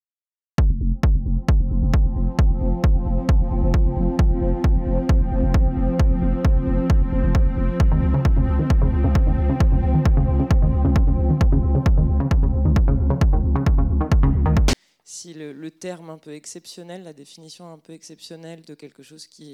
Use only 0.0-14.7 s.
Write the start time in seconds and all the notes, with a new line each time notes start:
0.58 F3 C4, kick
0.70 F1
0.81 F1
1.03 kick
1.15 F1
1.26 F1
1.49 kick
1.60 F1
1.71 F1
1.82 F1
1.94 kick
2.05 F1
2.16 F1
2.39 kick
2.50 F1
2.61 F1
2.84 kick
2.95 F1
3.06 F1
3.29 kick
3.40 F1
3.51 F1
3.63 F1
3.74 kick
3.86 F1
3.97 F1
4.19 kick
4.31 F1
4.42 F1
4.64 kick
4.76 F1
4.87 F1
5.09 kick
5.21 F1
5.32 F1
5.43 F1
5.54 kick
5.66 F1
5.77 F1
6.00 kick
6.11 F1
6.22 F1
6.45 kick
6.56 F1
6.67 F1
6.90 kick
7.01 F1
7.12 F1
7.24 F1
7.35 kick
7.46 F1
7.57 F1
7.80 kick
7.91 C#2 D#3
8.02 C#2
8.14 C#3
8.25 kick
8.36 C#2 C#3
8.47 C#2
8.59 D#3
8.70 kick
8.82 C#2 C#3
8.93 C#2
9.04 C#2 C#3
9.15 kick
9.27 C#2 D#3
9.38 C#2
9.49 C#3
9.60 kick
9.72 C#2 C#3
9.83 C#2
9.94 D#3
10.05 kick
10.17 C#2 C#3
10.28 C#2
10.40 C#3
10.51 kick
10.62 C#2 D#3
10.73 C#2
10.85 C#2 C#3
10.96 kick
11.07 C#2 C#3
11.18 C#2
11.30 D#3
11.41 kick
11.52 C#2 C#3
11.63 C#2
11.75 C#3
11.86 kick
11.97 C#2 D#3
12.08 C#2
12.20 C#3
12.31 kick
12.43 C#2 C#3
12.54 C#2
12.65 C#2 D#3
12.76 kick
12.88 C#2 C#3
12.99 C#2
13.10 C#3
13.21 kick
13.33 C#2 D#3
13.44 C#2
13.55 C#3
13.66 kick
13.78 C#2 C#3
13.89 C#2
14.01 D#3
14.12 kick
14.23 C#2 C#3
14.34 C#2
14.46 C#2 D#3
14.57 kick
14.68 C#2 C#3, snare